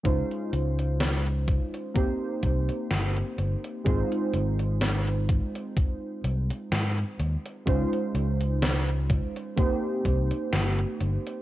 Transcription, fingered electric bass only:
X:1
M:4/4
L:1/8
Q:"Swing 16ths" 1/4=63
K:Dblyd
V:1 name="Fingered electric bass" clef=bass
D,, D,,2 z2 C,, G,,, G,,, | A,,, A,,,2 z2 C,, A,, E,, | D,, D,,2 z2 C,, G,,, G,,, |]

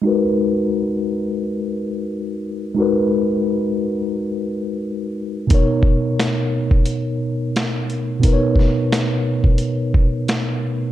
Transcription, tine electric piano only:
X:1
M:4/4
L:1/8
Q:"Swing 16ths" 1/4=88
K:G#m
V:1 name="Tine electric piano"
[G,DFAB]8 | [G,DFAB]8 | [B,,B,DAc]8 | [B,,B,DABc]8 |]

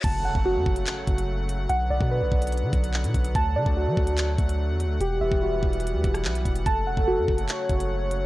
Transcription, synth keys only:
X:1
M:4/4
L:1/8
Q:1/4=145
K:F#phr
V:1 name="Synth keys"
a f F6 | f d B6 | a d F6 | G e F6 |
a f F6 |]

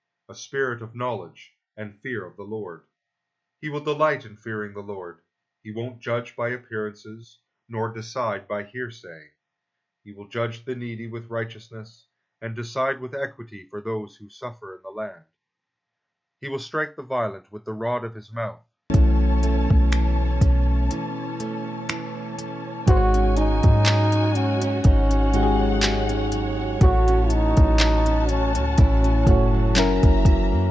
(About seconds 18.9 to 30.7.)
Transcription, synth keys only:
X:1
M:4/4
L:1/8
Q:"Swing 16ths" 1/4=61
K:G#phr
V:1 name="Synth keys"
[E,A,CE]6- [E,A,CE] z | [G,,G,F^Bc]4 z [G,,G,F=G^G]3 | [A,,A,Fc]4 z [A,,A,Fc] [F,CE^A]2 |]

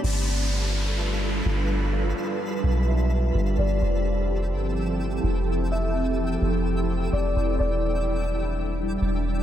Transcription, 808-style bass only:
X:1
M:4/4
L:1/8
Q:1/4=127
K:Gmix
V:1 name="808-style bass" clef=bass
G,,,6 G,,,2- | G,,, z2 B,,,3 G,,, G,,, | F,,,3 G,,,3 F,,,2- | F,,,3 F,,,3 F,,, F,,, |
E,,,6 E,,,2 |]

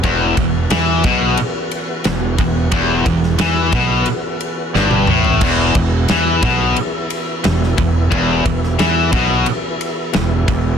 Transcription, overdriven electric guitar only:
X:1
M:4/4
L:1/8
Q:1/4=89
K:Clyd
V:1 name="Overdriven electric guitar" clef=bass
E,, E,, E, B,, z2 E,, E,, | E,, E,, E, B,, z2 G,, A,, | E,, E,, E, B,, z2 E,, E,, | E,, E,, E, B,, z2 E,, E,, |]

